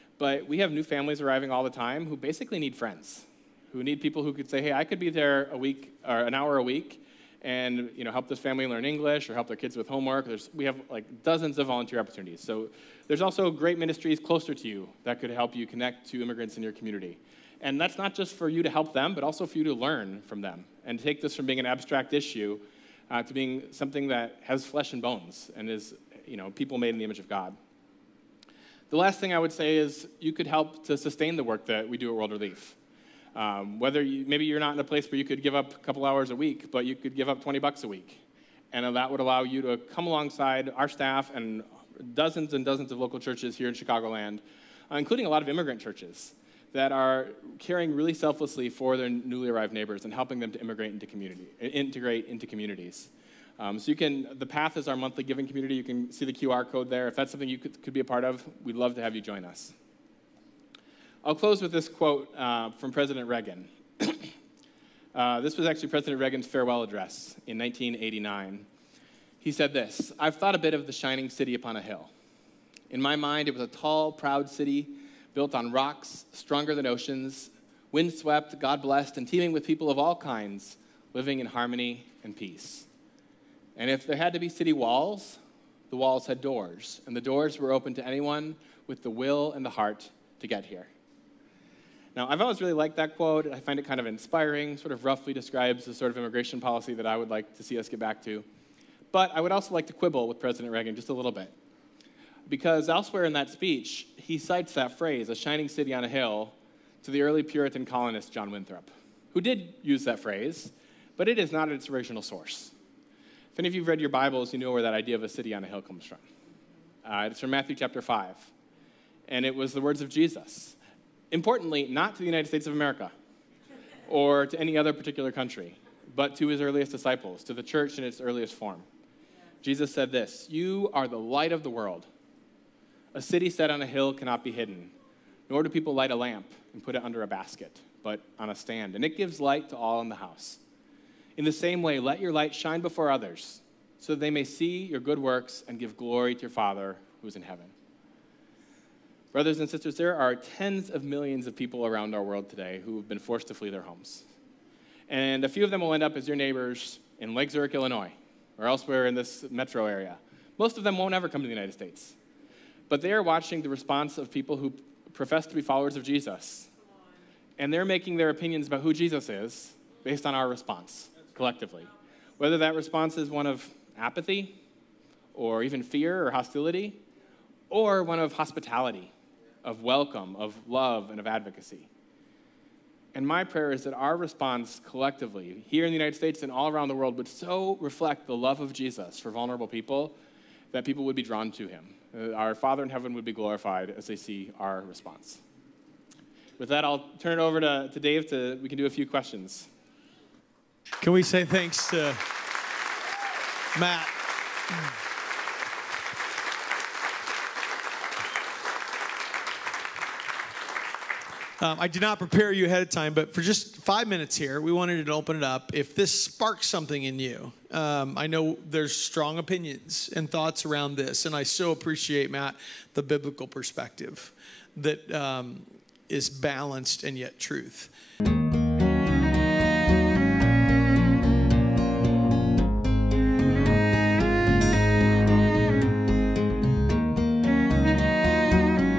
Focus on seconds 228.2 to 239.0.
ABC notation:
X:1
M:4/4
L:1/16
Q:"Swing 16ths" 1/4=111
K:Ebdor
V:1 name="Cello"
z4 D3 E E6 D2- | D6 B,2 B,6 z2 | z4 C3 D E4 F4 | E4 E3 D C6 z2 |
z4 D3 E E6 D2 |]
V:2 name="Steel-string acoustic guitar"
E,2 B,2 G,2 E2 E,2 F2 G,2 E2 | B,,2 B,2 F,2 D2 B,,2 F2 F,2 D2 | A,,2 C2 A,2 E2 A,,2 A2 A,2 D E | A,,2 C2 A,2 E2 A,,2 A2 A,2 E2 |
E,2 B,2 G,2 E2 E,2 F2 G,2 E2 |]
V:3 name="Upright bass" clef=bass
E,,2 E,,4 D,,3 z E,,2 E,,2 A,,,2 | B,,,2 B,,,4 C,,3 z B,,,2 B,,,2 G,,,2 | A,,,2 A,,,4 G,,,3 z A,,,2 A,,,2 G,,,2 | A,,,2 A,,,4 B,,,3 z A,,,2 z A,,, C,, D,, |
E,,2 E,,4 D,,3 z E,,2 E,,2 A,,,2 |]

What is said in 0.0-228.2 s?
But we have new families arriving all the time who basically need friends, who need people who could say, hey, I could be there a week or an hour a week and you know, help this family learn English or help their kids with homework. There's, we have like dozens of volunteer opportunities. So there's also great ministries closer to you that could help you connect to immigrants in your community. And that's not just for you to help them, but also for you to learn from them and take this from being an abstract issue uh, to being something that has flesh and bones and is, you know, people made in the image of God. The last thing I would say is you could help to sustain the work that we do at World Relief. Um, whether you, maybe you're not in a place where you could give up a couple hours a week, but you could give up 20 bucks a week. And that would allow you to come alongside our staff and dozens and dozens of local churches here in Chicagoland, uh, including a lot of immigrant churches that are caring really selflessly for their newly arrived neighbors and helping them to immigrate into community, integrate into communities. Um, so you can, the path is our monthly giving community. You can see the QR code there. If that's something you could, could be a part of, we'd love to have you join us. I'll close with this quote uh, from President Reagan. uh, this was actually President Reagan's farewell address in 1989. He said this I've thought a bit of the shining city upon a hill. In my mind, it was a tall, proud city built on rocks, stronger than oceans, windswept, God blessed, and teeming with people of all kinds living in harmony and peace. And if there had to be city walls, the walls had doors, and the doors were open to anyone with the will and the heart to get here. Now, I've always really liked that quote. I find it kind of inspiring, sort of roughly describes the sort of immigration policy that I would like to see us get back to. But I would also like to quibble with President Reagan just a little bit. Because elsewhere in that speech, he cites that phrase, a shining city on a hill, to the early Puritan colonist John Winthrop, who did use that phrase, but it is not its original source. Any of you have read your Bibles, you know where that idea of a city on a hill comes from. Uh, it's from Matthew chapter 5. And it was the words of Jesus. Importantly, not to the United States of America or to any other particular country, but to his earliest disciples, to the church in its earliest form. Jesus said this You are the light of the world. A city set on a hill cannot be hidden, nor do people light a lamp and put it under a basket, but on a stand, and it gives light to all in the house. In the same way, let your light shine before others, so that they may see your good works and give glory to your Father who is in heaven. Brothers and sisters, there are tens of millions of people around our world today who have been forced to flee their homes. And a few of them will end up as your neighbors in Lake Zurich, Illinois, or elsewhere in this metro area. Most of them won't ever come to the United States. But they are watching the response of people who profess to be followers of Jesus. And they're making their opinions about who Jesus is based on our response. Collectively. Whether that response is one of apathy, or even fear or hostility, or one of hospitality, of welcome, of love, and of advocacy. And my prayer is that our response collectively, here in the United States and all around the world, would so reflect the love of Jesus for vulnerable people that people would be drawn to him. Uh, our Father in heaven would be glorified as they see our response. With that, I'll turn it over to, to Dave to we can do a few questions. Can we say thanks to Matt? Um, I did not prepare you ahead of time, but for just five minutes here, we wanted to open it up. If this sparks something in you, um, I know there's strong opinions and thoughts around this, and I so appreciate, Matt, the biblical perspective that um, is balanced and yet truth.